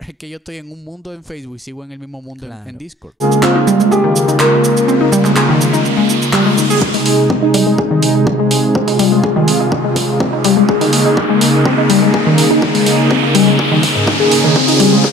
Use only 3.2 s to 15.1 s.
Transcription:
Already playing: analog synth pad C#3 G#3 A#3 F4, grand piano G#4, riser
3.32 shaker
3.43 synth pluck C4, grand piano F4, clap, shaker
3.56 synth pluck D#4
3.67 synth pluck G3, shaker
3.80 synth pluck G#3, shaker
3.91 grand piano G4, synth pluck G#4, shaker
4.04 synth pluck D#3
4.16 shaker
4.28 synth pluck D#4, shaker
4.40 grand piano A#4, clap, shaker
4.52 synth pluck G#3
4.64 shaker
4.77 shaker
4.88 synth pluck C4, shaker
5.01 synth pluck D#4
5.12 synth pluck G3, shaker
5.25 synth pluck G#3, clap, shaker
5.36 synth pluck G#4, clap, shaker
5.49 synth pluck D#3
5.61 shaker
5.73 synth pluck D#4, shaker
5.85 shaker
5.97 synth pluck G#3
6.10 shaker
6.22 shaker
6.33 synth pluck G3, clap, shaker
6.46 synth pluck G#3
6.58 synth pluck D#3, shaker
6.70 synth pluck G#4, shaker
6.82 analog synth pad C3 G#3 D#4 G#4, kick, riser
6.94 synth pluck G#3, open hi-hat
7.06 open hi-hat
7.30 synth pluck C4, kick
7.43 synth pluck D#4
7.54 synth pluck G3, open hi-hat
7.67 synth pluck G#3
7.78 synth pluck G#4, kick
7.91 synth pluck D#3
8.03 open hi-hat
8.15 synth pluck D#4
8.27 kick
8.39 synth pluck G#3
8.51 open hi-hat
8.75 synth pluck C4, analog synth pad F4, kick
8.88 synth pluck D#4, open hi-hat
8.99 synth pluck G3, open hi-hat
9.12 synth pluck G#3
9.24 synth pluck G#4, kick
9.36 synth pluck D#3
9.48 open hi-hat
9.60 synth pluck D#4
9.72 kick
9.84 synth pluck G#3
9.96 kick, open hi-hat
10.20 synth pluck C4, kick
10.33 synth pluck D#4
10.44 synth pluck G3, open hi-hat
10.57 synth pluck G#3
10.69 analog synth pad C#3 A#3 D#4 G#4, synth pluck G#4, kick
10.81 synth pluck D#3, open hi-hat
10.93 open hi-hat
11.05 synth pluck D#4
11.17 kick
11.30 synth pluck G#3
11.41 open hi-hat
11.65 synth pluck C4, kick
11.78 synth pluck D#4
11.90 synth pluck G3, open hi-hat
12.02 synth pluck G#3
12.14 synth pluck G#4, kick
12.26 synth pluck D#3
12.38 open hi-hat
12.51 synth pluck D#4
12.62 kick
12.75 synth pluck G#3, open hi-hat
12.86 open hi-hat
13.11 synth pluck C4, kick
13.23 synth pluck D#4
13.35 synth pluck G3, open hi-hat
13.47 synth pluck G#3
13.59 synth pluck G#4, kick
13.72 synth pluck D#3
13.83 kick, open hi-hat
13.96 synth pluck G#2
14.07 synth pluck D#3, kick
14.20 synth pluck G#4
14.32 open hi-hat
14.44 synth pluck D#3
14.56 synth pluck C4, analog synth pad C4 F4, kick
14.68 synth pluck D#4, open hi-hat
14.80 synth pluck G3, open hi-hat
14.93 synth pluck G#3
15.04 synth pluck G#4, kick

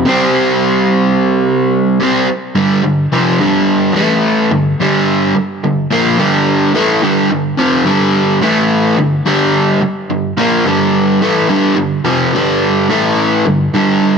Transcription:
0.06 overdriven electric guitar C3 G3 C4
2.00 overdriven electric guitar C3 G3 C4
2.55 overdriven electric guitar G2 D3 G3
2.83 overdriven electric guitar G2 D3
3.12 overdriven electric guitar F2 C3 F3
3.40 overdriven electric guitar G2 D3 G3
3.95 overdriven electric guitar A2 E3 A3
4.51 overdriven electric guitar G2 D3
4.80 overdriven electric guitar G2 D3 G3
5.36 muted overdriven electric guitar stroke
5.64 overdriven electric guitar G2 D3
5.91 overdriven electric guitar A#2 F3 A#3
6.18 overdriven electric guitar G2 D3 G3
6.74 overdriven electric guitar A2 E3 A3
7.02 overdriven electric guitar G2 D3 G3
7.30 overdriven electric guitar G2 D3
7.57 overdriven electric guitar F2 C3 F3
7.85 overdriven electric guitar G2 D3 G3
8.41 overdriven electric guitar A2 E3 A3
8.97 overdriven electric guitar G2 D3
9.26 overdriven electric guitar G2 D3 G3
9.82 muted overdriven electric guitar stroke
10.10 overdriven electric guitar G2 D3
10.37 overdriven electric guitar A#2 F3 A#3
10.65 overdriven electric guitar G2 D3 G3
11.21 overdriven electric guitar A2 E3 A3
11.49 overdriven electric guitar G2 D3 G3
11.77 overdriven electric guitar G2 D3
12.05 overdriven electric guitar F2 C3 F3
12.34 overdriven electric guitar G2 D3 G3
12.90 overdriven electric guitar A2 E3 A3
13.46 overdriven electric guitar G2 D3
13.75 overdriven electric guitar G2 D3 G3

